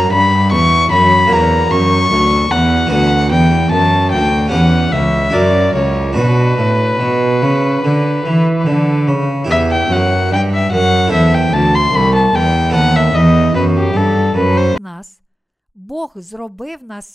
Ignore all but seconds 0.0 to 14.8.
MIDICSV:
0, 0, Header, 1, 4, 480
1, 0, Start_track
1, 0, Key_signature, 2, "minor"
1, 0, Tempo, 801068
1, 1746, Time_signature, 4, 2, 24, 8
1, 2710, Tempo, 828729
1, 5589, Key_signature, 1, "minor"
1, 5590, Tempo, 809717
1, 8723, End_track
2, 0, Start_track
2, 0, Title_t, "Violin"
2, 0, Program_c, 0, 40
2, 0, Note_on_c, 0, 82, 90
2, 67, Note_off_c, 0, 82, 0
2, 75, Note_on_c, 0, 83, 78
2, 309, Note_off_c, 0, 83, 0
2, 312, Note_on_c, 0, 85, 87
2, 546, Note_off_c, 0, 85, 0
2, 550, Note_on_c, 0, 83, 85
2, 796, Note_on_c, 0, 82, 76
2, 805, Note_off_c, 0, 83, 0
2, 1025, Note_on_c, 0, 85, 91
2, 1034, Note_off_c, 0, 82, 0
2, 1506, Note_on_c, 0, 78, 75
2, 1515, Note_off_c, 0, 85, 0
2, 1746, Note_off_c, 0, 78, 0
2, 1752, Note_on_c, 0, 78, 81
2, 1984, Note_off_c, 0, 78, 0
2, 1988, Note_on_c, 0, 79, 70
2, 2223, Note_off_c, 0, 79, 0
2, 2229, Note_on_c, 0, 81, 78
2, 2462, Note_off_c, 0, 81, 0
2, 2465, Note_on_c, 0, 79, 77
2, 2700, Note_off_c, 0, 79, 0
2, 2703, Note_on_c, 0, 78, 68
2, 2941, Note_on_c, 0, 76, 68
2, 2949, Note_off_c, 0, 78, 0
2, 3179, Note_on_c, 0, 74, 79
2, 3188, Note_off_c, 0, 76, 0
2, 3419, Note_off_c, 0, 74, 0
2, 3424, Note_on_c, 0, 73, 66
2, 3659, Note_off_c, 0, 73, 0
2, 3667, Note_on_c, 0, 71, 77
2, 5329, Note_off_c, 0, 71, 0
2, 5600, Note_on_c, 0, 76, 82
2, 5646, Note_off_c, 0, 76, 0
2, 5720, Note_on_c, 0, 79, 73
2, 5841, Note_on_c, 0, 78, 71
2, 5850, Note_off_c, 0, 79, 0
2, 6078, Note_off_c, 0, 78, 0
2, 6084, Note_on_c, 0, 79, 74
2, 6130, Note_off_c, 0, 79, 0
2, 6210, Note_on_c, 0, 76, 63
2, 6315, Note_off_c, 0, 76, 0
2, 6318, Note_on_c, 0, 78, 80
2, 6552, Note_off_c, 0, 78, 0
2, 6556, Note_on_c, 0, 76, 66
2, 6688, Note_on_c, 0, 79, 67
2, 6697, Note_off_c, 0, 76, 0
2, 6799, Note_on_c, 0, 81, 77
2, 6808, Note_off_c, 0, 79, 0
2, 6924, Note_on_c, 0, 84, 76
2, 6933, Note_off_c, 0, 81, 0
2, 7045, Note_on_c, 0, 83, 81
2, 7054, Note_off_c, 0, 84, 0
2, 7159, Note_off_c, 0, 83, 0
2, 7164, Note_on_c, 0, 81, 64
2, 7286, Note_on_c, 0, 79, 74
2, 7295, Note_off_c, 0, 81, 0
2, 7514, Note_off_c, 0, 79, 0
2, 7517, Note_on_c, 0, 78, 83
2, 7643, Note_on_c, 0, 76, 72
2, 7652, Note_off_c, 0, 78, 0
2, 7755, Note_on_c, 0, 75, 74
2, 7764, Note_off_c, 0, 76, 0
2, 7994, Note_off_c, 0, 75, 0
2, 7997, Note_on_c, 0, 71, 75
2, 8045, Note_off_c, 0, 71, 0
2, 8126, Note_on_c, 0, 67, 60
2, 8243, Note_on_c, 0, 69, 70
2, 8252, Note_off_c, 0, 67, 0
2, 8477, Note_off_c, 0, 69, 0
2, 8480, Note_on_c, 0, 71, 65
2, 8600, Note_on_c, 0, 72, 64
2, 8609, Note_off_c, 0, 71, 0
2, 8711, Note_off_c, 0, 72, 0
2, 8723, End_track
3, 0, Start_track
3, 0, Title_t, "Harpsichord"
3, 0, Program_c, 1, 6
3, 0, Note_on_c, 1, 66, 44
3, 0, Note_on_c, 1, 73, 44
3, 67, Note_on_c, 1, 43, 48
3, 285, Note_off_c, 1, 43, 0
3, 313, Note_on_c, 1, 40, 50
3, 527, Note_off_c, 1, 40, 0
3, 545, Note_on_c, 1, 42, 46
3, 755, Note_off_c, 1, 66, 0
3, 757, Note_on_c, 1, 58, 44
3, 758, Note_off_c, 1, 73, 0
3, 762, Note_off_c, 1, 42, 0
3, 766, Note_on_c, 1, 66, 42
3, 778, Note_on_c, 1, 73, 45
3, 787, Note_on_c, 1, 40, 47
3, 1004, Note_off_c, 1, 40, 0
3, 1026, Note_on_c, 1, 42, 52
3, 1237, Note_off_c, 1, 58, 0
3, 1243, Note_off_c, 1, 42, 0
3, 1267, Note_on_c, 1, 38, 52
3, 1482, Note_off_c, 1, 38, 0
3, 1506, Note_on_c, 1, 40, 49
3, 1710, Note_off_c, 1, 66, 0
3, 1717, Note_off_c, 1, 73, 0
3, 1717, Note_on_c, 1, 59, 44
3, 1722, Note_off_c, 1, 40, 0
3, 1727, Note_on_c, 1, 66, 47
3, 1735, Note_on_c, 1, 71, 43
3, 1744, Note_on_c, 1, 38, 47
3, 1961, Note_off_c, 1, 38, 0
3, 1982, Note_on_c, 1, 40, 47
3, 2201, Note_off_c, 1, 40, 0
3, 2227, Note_on_c, 1, 42, 51
3, 2444, Note_off_c, 1, 42, 0
3, 2472, Note_on_c, 1, 38, 46
3, 2672, Note_off_c, 1, 59, 0
3, 2677, Note_off_c, 1, 66, 0
3, 2681, Note_off_c, 1, 71, 0
3, 2682, Note_on_c, 1, 61, 39
3, 2688, Note_off_c, 1, 38, 0
3, 2693, Note_on_c, 1, 67, 37
3, 2702, Note_on_c, 1, 71, 40
3, 2710, Note_on_c, 1, 40, 41
3, 2922, Note_off_c, 1, 40, 0
3, 2946, Note_on_c, 1, 37, 46
3, 3153, Note_off_c, 1, 61, 0
3, 3159, Note_off_c, 1, 37, 0
3, 3159, Note_off_c, 1, 67, 0
3, 3160, Note_on_c, 1, 64, 41
3, 3163, Note_off_c, 1, 71, 0
3, 3170, Note_on_c, 1, 66, 38
3, 3179, Note_on_c, 1, 70, 43
3, 3186, Note_on_c, 1, 42, 45
3, 3399, Note_off_c, 1, 42, 0
3, 3425, Note_on_c, 1, 37, 44
3, 3636, Note_off_c, 1, 64, 0
3, 3641, Note_off_c, 1, 37, 0
3, 3641, Note_off_c, 1, 66, 0
3, 3641, Note_on_c, 1, 62, 40
3, 3646, Note_off_c, 1, 70, 0
3, 3649, Note_on_c, 1, 66, 40
3, 3658, Note_on_c, 1, 71, 40
3, 3667, Note_on_c, 1, 47, 42
3, 3884, Note_off_c, 1, 47, 0
3, 3904, Note_on_c, 1, 45, 44
3, 4123, Note_off_c, 1, 45, 0
3, 4144, Note_on_c, 1, 47, 42
3, 4364, Note_off_c, 1, 47, 0
3, 4390, Note_on_c, 1, 49, 41
3, 4607, Note_off_c, 1, 49, 0
3, 4634, Note_on_c, 1, 50, 42
3, 4848, Note_off_c, 1, 50, 0
3, 4871, Note_on_c, 1, 52, 41
3, 5086, Note_off_c, 1, 52, 0
3, 5107, Note_on_c, 1, 50, 41
3, 5325, Note_off_c, 1, 50, 0
3, 5347, Note_on_c, 1, 49, 39
3, 5556, Note_off_c, 1, 62, 0
3, 5560, Note_off_c, 1, 66, 0
3, 5561, Note_on_c, 1, 64, 42
3, 5564, Note_off_c, 1, 71, 0
3, 5565, Note_off_c, 1, 49, 0
3, 5570, Note_on_c, 1, 67, 39
3, 5580, Note_on_c, 1, 71, 42
3, 5587, Note_on_c, 1, 40, 44
3, 5807, Note_off_c, 1, 40, 0
3, 5833, Note_on_c, 1, 42, 49
3, 6050, Note_off_c, 1, 42, 0
3, 6075, Note_on_c, 1, 43, 46
3, 6292, Note_off_c, 1, 43, 0
3, 6318, Note_on_c, 1, 42, 42
3, 6518, Note_off_c, 1, 64, 0
3, 6522, Note_off_c, 1, 67, 0
3, 6526, Note_on_c, 1, 64, 38
3, 6527, Note_off_c, 1, 71, 0
3, 6533, Note_off_c, 1, 42, 0
3, 6535, Note_on_c, 1, 69, 37
3, 6546, Note_on_c, 1, 72, 38
3, 6553, Note_on_c, 1, 40, 43
3, 6770, Note_off_c, 1, 40, 0
3, 6793, Note_on_c, 1, 38, 50
3, 7009, Note_off_c, 1, 38, 0
3, 7037, Note_on_c, 1, 36, 46
3, 7251, Note_off_c, 1, 36, 0
3, 7274, Note_on_c, 1, 40, 43
3, 7474, Note_off_c, 1, 64, 0
3, 7479, Note_off_c, 1, 69, 0
3, 7484, Note_off_c, 1, 72, 0
3, 7489, Note_on_c, 1, 59, 40
3, 7490, Note_off_c, 1, 40, 0
3, 7498, Note_on_c, 1, 69, 41
3, 7507, Note_on_c, 1, 71, 45
3, 7515, Note_on_c, 1, 39, 48
3, 7731, Note_off_c, 1, 39, 0
3, 7751, Note_on_c, 1, 40, 51
3, 7970, Note_off_c, 1, 40, 0
3, 7991, Note_on_c, 1, 42, 48
3, 8209, Note_off_c, 1, 42, 0
3, 8225, Note_on_c, 1, 43, 44
3, 8444, Note_off_c, 1, 43, 0
3, 8463, Note_on_c, 1, 42, 45
3, 8682, Note_off_c, 1, 42, 0
3, 8704, Note_on_c, 1, 40, 44
3, 8723, Note_off_c, 1, 40, 0
3, 8723, Note_off_c, 1, 59, 0
3, 8723, Note_off_c, 1, 69, 0
3, 8723, Note_off_c, 1, 71, 0
3, 8723, End_track
4, 0, Start_track
4, 0, Title_t, "Cello"
4, 0, Program_c, 2, 42
4, 0, Note_on_c, 2, 42, 63
4, 65, Note_off_c, 2, 42, 0
4, 69, Note_on_c, 2, 43, 61
4, 313, Note_on_c, 2, 40, 63
4, 322, Note_off_c, 2, 43, 0
4, 544, Note_off_c, 2, 40, 0
4, 547, Note_on_c, 2, 42, 53
4, 783, Note_off_c, 2, 42, 0
4, 791, Note_on_c, 2, 40, 61
4, 1025, Note_off_c, 2, 40, 0
4, 1030, Note_on_c, 2, 42, 58
4, 1264, Note_off_c, 2, 42, 0
4, 1271, Note_on_c, 2, 38, 59
4, 1504, Note_off_c, 2, 38, 0
4, 1509, Note_on_c, 2, 40, 59
4, 1740, Note_off_c, 2, 40, 0
4, 1743, Note_on_c, 2, 38, 58
4, 1985, Note_on_c, 2, 40, 53
4, 1994, Note_off_c, 2, 38, 0
4, 2222, Note_off_c, 2, 40, 0
4, 2226, Note_on_c, 2, 42, 58
4, 2477, Note_on_c, 2, 38, 53
4, 2486, Note_off_c, 2, 42, 0
4, 2710, Note_off_c, 2, 38, 0
4, 2714, Note_on_c, 2, 40, 59
4, 2942, Note_off_c, 2, 40, 0
4, 2948, Note_on_c, 2, 37, 54
4, 3178, Note_off_c, 2, 37, 0
4, 3183, Note_on_c, 2, 42, 55
4, 3416, Note_off_c, 2, 42, 0
4, 3421, Note_on_c, 2, 37, 53
4, 3666, Note_on_c, 2, 47, 50
4, 3675, Note_off_c, 2, 37, 0
4, 3905, Note_off_c, 2, 47, 0
4, 3909, Note_on_c, 2, 45, 51
4, 4144, Note_off_c, 2, 45, 0
4, 4147, Note_on_c, 2, 47, 52
4, 4389, Note_on_c, 2, 49, 48
4, 4397, Note_off_c, 2, 47, 0
4, 4627, Note_off_c, 2, 49, 0
4, 4630, Note_on_c, 2, 50, 47
4, 4865, Note_off_c, 2, 50, 0
4, 4873, Note_on_c, 2, 52, 53
4, 5106, Note_off_c, 2, 52, 0
4, 5113, Note_on_c, 2, 50, 53
4, 5350, Note_on_c, 2, 49, 52
4, 5359, Note_off_c, 2, 50, 0
4, 5585, Note_off_c, 2, 49, 0
4, 5589, Note_on_c, 2, 40, 54
4, 5815, Note_off_c, 2, 40, 0
4, 5828, Note_on_c, 2, 42, 55
4, 6074, Note_on_c, 2, 43, 52
4, 6083, Note_off_c, 2, 42, 0
4, 6315, Note_off_c, 2, 43, 0
4, 6319, Note_on_c, 2, 42, 56
4, 6553, Note_off_c, 2, 42, 0
4, 6560, Note_on_c, 2, 40, 55
4, 6790, Note_off_c, 2, 40, 0
4, 6794, Note_on_c, 2, 38, 52
4, 7029, Note_off_c, 2, 38, 0
4, 7032, Note_on_c, 2, 36, 55
4, 7268, Note_off_c, 2, 36, 0
4, 7276, Note_on_c, 2, 40, 54
4, 7511, Note_on_c, 2, 39, 55
4, 7520, Note_off_c, 2, 40, 0
4, 7748, Note_off_c, 2, 39, 0
4, 7752, Note_on_c, 2, 40, 55
4, 7989, Note_off_c, 2, 40, 0
4, 7996, Note_on_c, 2, 42, 57
4, 8227, Note_off_c, 2, 42, 0
4, 8231, Note_on_c, 2, 43, 52
4, 8466, Note_off_c, 2, 43, 0
4, 8470, Note_on_c, 2, 42, 59
4, 8705, Note_off_c, 2, 42, 0
4, 8723, End_track
0, 0, End_of_file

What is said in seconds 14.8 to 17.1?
нас, Бог зробив нас